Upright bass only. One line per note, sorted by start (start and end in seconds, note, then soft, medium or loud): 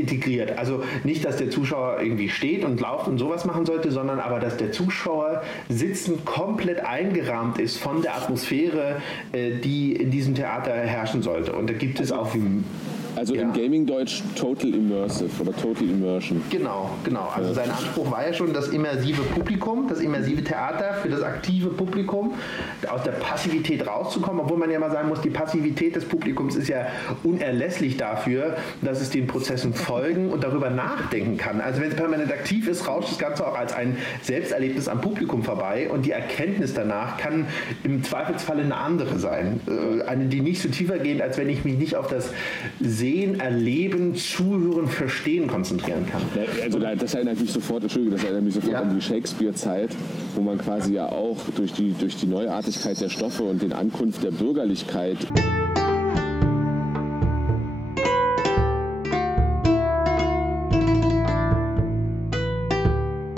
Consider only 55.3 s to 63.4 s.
55.35 56.11 F2 medium
56.15 56.40 D2 loud
56.42 57.18 D3 loud
57.22 57.49 D2 medium
57.49 58.53 A1 medium
58.57 59.33 D2 medium
59.37 59.62 D2 medium
59.64 60.67 D2 medium
60.71 61.47 A1 medium
61.51 61.76 D2 medium
61.77 62.81 A1 medium
62.85 63.37 D2 medium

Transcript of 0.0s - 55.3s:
integriert. Also nicht, dass der Zuschauer irgendwie steht und lauft und sowas machen sollte, sondern aber, dass der Zuschauer sitzend komplett eingerahmt ist von der Atmosphäre, äh, die in diesem Theater herrschen sollte. Und da gibt es auch also ja. im Gaming-Deutsch Total Immersive oder Total Immersion. Genau, genau. Also sein Anspruch war ja schon das immersive Publikum, das immersive Theater für das aktive Publikum, aus der Passivität rauszukommen, obwohl man ja mal sagen muss, die Passivität des Publikums ist ja unerlässlich dafür, dass es den Prozessen folgen und darüber nachdenken kann. Also wenn es permanent aktiv ist, rauscht das Ganze auch als ein Selbsterlebnis am Publikum vorbei und die Erkenntnis danach kann im Zweifelsfall eine andere sein. Äh, eine, die nicht so tiefer geht, als wenn ich mich nicht auf das Sehen, Erleben, Zuhören, Verstehen konzentrieren kann. Also das erinnert mich sofort, Entschuldigung, das erinnert mich sofort ja. an die Shakespeare-Zeit, wo man quasi ja auch durch die, durch die Neuartigkeit der Stoffe und den Ankunft der Bürgerlichkeit